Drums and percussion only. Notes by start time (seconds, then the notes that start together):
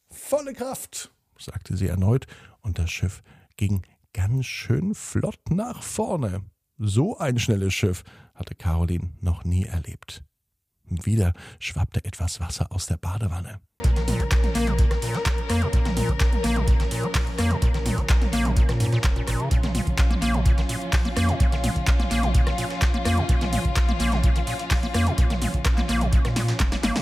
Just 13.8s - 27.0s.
13.84 kick, closed hi-hat
13.96 snare, closed hi-hat
14.08 closed hi-hat, mid tom, open hi-hat
14.20 kick, closed hi-hat
14.31 kick, snare, clap, closed hi-hat
14.44 snare, closed hi-hat, mid tom
14.55 snare, closed hi-hat, open hi-hat
14.67 closed hi-hat, mid tom
14.79 kick, closed hi-hat
14.91 cross-stick, snare, closed hi-hat
15.02 closed hi-hat, open hi-hat
15.14 snare, closed hi-hat
15.26 kick, snare, clap, closed hi-hat
15.38 closed hi-hat
15.49 cross-stick, closed hi-hat, open hi-hat
15.62 closed hi-hat
15.73 kick, closed hi-hat
15.85 snare, closed hi-hat, mid tom
15.97 closed hi-hat, mid tom, open hi-hat
16.09 kick, closed hi-hat
16.20 kick, snare, clap, closed hi-hat
16.33 closed hi-hat, mid tom
16.44 closed hi-hat, open hi-hat
16.56 closed hi-hat, mid tom
16.68 kick, closed hi-hat
16.80 snare, closed hi-hat
16.91 closed hi-hat, open hi-hat
17.03 closed hi-hat
17.15 kick, snare, clap, closed hi-hat, open hi-hat
17.27 closed hi-hat
17.38 cross-stick, closed hi-hat, open hi-hat
17.51 closed hi-hat
17.62 kick, closed hi-hat
17.74 snare, closed hi-hat
17.86 closed hi-hat, mid tom, open hi-hat
17.98 kick, closed hi-hat
18.09 kick, snare, clap, closed hi-hat
18.22 snare, closed hi-hat, mid tom
18.33 snare, closed hi-hat, open hi-hat
18.45 closed hi-hat, mid tom
18.56 kick, closed hi-hat
18.69 cross-stick, snare, closed hi-hat
18.80 closed hi-hat, open hi-hat
18.92 snare, closed hi-hat
19.04 kick, snare, clap, closed hi-hat
19.16 closed hi-hat
19.27 cross-stick, closed hi-hat, open hi-hat
19.40 closed hi-hat
19.51 kick, closed hi-hat
19.63 snare, closed hi-hat, mid tom
19.75 closed hi-hat, mid tom, open hi-hat
19.87 kick, closed hi-hat
19.98 kick, snare, clap, closed hi-hat
20.11 closed hi-hat, mid tom
20.22 closed hi-hat, open hi-hat
20.34 closed hi-hat, mid tom
20.46 kick, closed hi-hat
20.58 snare, closed hi-hat
20.69 closed hi-hat, open hi-hat
20.82 closed hi-hat
20.93 kick, snare, clap, closed hi-hat, open hi-hat
21.05 closed hi-hat
21.16 cross-stick, closed hi-hat, open hi-hat
21.29 closed hi-hat
21.40 kick, closed hi-hat
21.52 snare, closed hi-hat
21.64 closed hi-hat, mid tom, open hi-hat
21.76 kick, closed hi-hat
21.87 kick, snare, clap, closed hi-hat
22.00 snare, closed hi-hat, mid tom
22.11 snare, closed hi-hat, open hi-hat
22.23 closed hi-hat, mid tom
22.34 kick, closed hi-hat
22.47 cross-stick, snare, closed hi-hat
22.58 closed hi-hat, open hi-hat
22.70 snare, closed hi-hat
22.82 kick, snare, clap, closed hi-hat
22.94 closed hi-hat
23.05 cross-stick, closed hi-hat, open hi-hat
23.18 closed hi-hat
23.29 kick, closed hi-hat
23.41 snare, closed hi-hat, mid tom
23.53 closed hi-hat, mid tom, open hi-hat
23.65 kick, closed hi-hat
23.76 kick, snare, clap, closed hi-hat
23.89 closed hi-hat, mid tom
24.00 closed hi-hat, open hi-hat
24.12 snare, closed hi-hat, mid tom
24.23 kick, closed hi-hat
24.36 closed hi-hat
24.47 snare, open hi-hat
24.59 closed hi-hat
24.71 kick, snare, clap, closed hi-hat, open hi-hat
24.83 closed hi-hat
24.94 cross-stick, closed hi-hat, open hi-hat
25.07 closed hi-hat
25.18 kick, closed hi-hat
25.30 snare, closed hi-hat, mid tom
25.42 closed hi-hat, mid tom, open hi-hat
25.54 kick, closed hi-hat
25.65 kick, cross-stick, snare, clap, closed hi-hat
25.77 snare, clap, closed hi-hat, mid tom
25.89 snare, closed hi-hat, open hi-hat
26.01 closed hi-hat, mid tom
26.12 kick, closed hi-hat
26.25 cross-stick, snare, closed hi-hat
26.36 snare, closed hi-hat, open hi-hat
26.48 snare, closed hi-hat
26.60 kick, snare, clap, closed hi-hat
26.72 snare, closed hi-hat
26.83 snare, closed hi-hat, open hi-hat
26.96 snare, closed hi-hat, open hi-hat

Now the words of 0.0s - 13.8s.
Volle Kraft, sagte sie erneut, und das Schiff ging ganz schön flott nach vorne. So ein schnelles Schiff hatte Caroline noch nie erlebt. Wieder schwappte etwas Wasser aus der Badewanne.